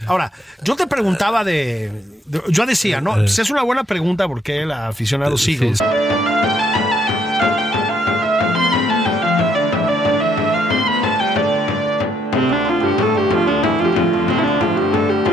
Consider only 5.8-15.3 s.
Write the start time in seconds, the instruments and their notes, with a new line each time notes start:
Already playing: hurdy-gurdy D3 A3 E5, hammered dulcimer A3 D4 A4 B4
5.81 hammered dulcimer E4
5.92 hurdy-gurdy D5, frame drum
5.97 hammered dulcimer D4
6.10 hammered dulcimer E4, frame drum
6.26 hammered dulcimer F4, hurdy-gurdy F5, frame drum
6.43 hammered dulcimer G4, hurdy-gurdy G5, frame drum
6.59 hammered dulcimer A4, hurdy-gurdy A5, frame drum
6.74 hammered dulcimer B4, hurdy-gurdy B5, frame drum
6.91 hammered dulcimer A4, hurdy-gurdy A5, frame drum
7.07 hammered dulcimer G4, hurdy-gurdy G5, frame drum
7.25 hammered dulcimer G4, frame drum
7.40 hammered dulcimer F4, hurdy-gurdy F5, frame drum
7.58 hammered dulcimer G4, hurdy-gurdy G5, frame drum
7.72 hammered dulcimer A4, hurdy-gurdy A5, frame drum
7.89 hammered dulcimer F4, hurdy-gurdy F5
8.07 hammered dulcimer F4, frame drum
8.22 hammered dulcimer E4, hurdy-gurdy E5, frame drum
8.39 hurdy-gurdy D3 A3 F5, viola da gamba F3, hammered dulcimer F4, frame drum
8.49 hammered dulcimer D5
8.55 viola da gamba C4, hammered dulcimer C5, hurdy-gurdy C6, frame drum
8.63 viola da gamba B3
8.70 viola da gamba C4, hurdy-gurdy B5
8.74 frame drum
8.88 viola da gamba A3, hammered dulcimer A4, hurdy-gurdy A5, frame drum
8.93 viola da gamba B3
8.98 viola da gamba A3
9.05 viola da gamba G3, hammered dulcimer G4, hurdy-gurdy G5, frame drum
9.22 viola da gamba F3, hammered dulcimer F4, hurdy-gurdy F5, frame drum
9.37 viola da gamba E3, hammered dulcimer E4, hurdy-gurdy E5, frame drum
9.43 viola da gamba F3
9.48 viola da gamba E3
9.53 viola da gamba D3, hammered dulcimer D4, hurdy-gurdy D5, frame drum
9.70 viola da gamba E3, hammered dulcimer E4, hurdy-gurdy E5, frame drum
9.75 viola da gamba F3
9.80 viola da gamba E3
9.87 viola da gamba D3, hammered dulcimer D4, hurdy-gurdy D5, frame drum
10.03 viola da gamba D3, hammered dulcimer D4, frame drum
10.20 viola da gamba E3, hammered dulcimer E4, hurdy-gurdy E5, frame drum
10.37 hammered dulcimer E4, frame drum
10.54 hammered dulcimer F4, hurdy-gurdy F5, frame drum
10.70 viola da gamba C4, hammered dulcimer C5, hurdy-gurdy C6, frame drum
10.86 viola da gamba B3, hammered dulcimer B4, hurdy-gurdy B5, frame drum
11.03 hammered dulcimer A4, hurdy-gurdy A5, frame drum
11.20 viola da gamba G3, hammered dulcimer G4, hurdy-gurdy G5, frame drum
11.36 viola da gamba D3, hammered dulcimer D4, hurdy-gurdy D5, frame drum
11.52 frame drum
11.68 frame drum
11.85 frame drum
12.00 frame drum
12.33 hammered dulcimer C3, viola da gamba C3, hurdy-gurdy D3 A3 C4, frame drum
12.49 viola da gamba D2, hammered dulcimer D3, hurdy-gurdy D4
12.65 hammered dulcimer F3, hurdy-gurdy F4
12.80 viola da gamba G2, hammered dulcimer G3, hurdy-gurdy G4, frame drum
12.98 viola da gamba A2, hammered dulcimer A3, hurdy-gurdy A4, frame drum
13.15 viola da gamba G2, hammered dulcimer G3, hurdy-gurdy G4
13.30 viola da gamba F2, hammered dulcimer F3, hurdy-gurdy F4, frame drum
13.46 viola da gamba D2, hammered dulcimer D3, hurdy-gurdy D4
13.63 viola da gamba E2, hammered dulcimer E3, hurdy-gurdy E4, frame drum
13.79 viola da gamba F2, hammered dulcimer F3, hurdy-gurdy F4, frame drum
13.85 hurdy-gurdy G4
13.92 viola da gamba F2, hammered dulcimer F3, hurdy-gurdy F4, frame drum
14.12 viola da gamba F2, hammered dulcimer F3, hurdy-gurdy F4
14.28 viola da gamba C3, hammered dulcimer C3, hurdy-gurdy C4, frame drum
14.38 hurdy-gurdy E4
14.43 viola da gamba D2, hurdy-gurdy D4
14.48 hammered dulcimer D3
14.60 viola da gamba F2, hammered dulcimer F3, hurdy-gurdy F4, frame drum
14.71 hammered dulcimer A3
14.76 viola da gamba G2, hammered dulcimer G3, hurdy-gurdy G4, frame drum
14.93 hurdy-gurdy A4, frame drum
15.09 hammered dulcimer G3, hurdy-gurdy G4
15.25 viola da gamba F2, hammered dulcimer F3, hurdy-gurdy F4, frame drum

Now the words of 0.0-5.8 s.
Ahora, yo te preguntaba de, de- Yo decía, ¿no? Pues es una buena pregunta porque el aficionado Sí, Eagles.